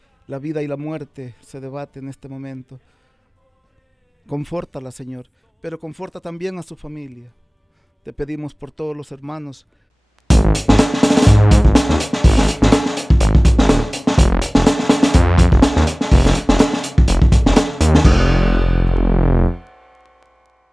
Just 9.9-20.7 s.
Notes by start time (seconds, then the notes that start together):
10.30 G#1, kick, closed hi-hat
10.44 G#1
10.55 closed hi-hat
10.68 G#1, snare
10.78 snare, closed hi-hat
10.93 snare
11.03 snare, closed hi-hat
11.10 snare, closed hi-hat
11.17 snare, closed hi-hat
11.22 snare, closed hi-hat
11.27 G#2, kick, closed hi-hat
11.51 kick, closed hi-hat
11.65 G#1, kick
11.75 snare, closed hi-hat
11.89 D#2, snare
12.00 closed hi-hat
12.13 snare
12.24 G#1, kick, open hi-hat
12.38 G#1, snare
12.48 closed hi-hat
12.62 G#1, snare
12.72 snare, closed hi-hat
12.86 snare
12.97 closed hi-hat
13.10 kick
13.20 G#1, closed hi-hat
13.35 kick
13.45 kick, closed hi-hat
13.58 G#1, snare
13.69 D#1, snare, closed hi-hat
13.93 closed hi-hat
14.07 snare
14.18 F1, kick, closed hi-hat
14.31 F1
14.42 closed hi-hat
14.55 F1, snare
14.66 snare, closed hi-hat
14.79 snare
14.89 snare, closed hi-hat
15.03 snare, closed hi-hat
15.14 F2, kick, closed hi-hat
15.38 kick, closed hi-hat
15.52 F1, kick
15.62 snare, closed hi-hat
15.76 D#2, snare
15.87 closed hi-hat
16.01 snare
16.11 F1, kick, open hi-hat
16.25 F1, snare
16.35 closed hi-hat
16.49 F1, snare
16.59 snare, closed hi-hat
16.73 snare
16.84 closed hi-hat
16.98 kick
17.08 F1, closed hi-hat
17.22 kick
17.32 kick, closed hi-hat
17.46 F1, snare
17.56 snare, closed hi-hat
17.80 D#2, closed hi-hat
17.95 snare
18.05 F1, kick, crash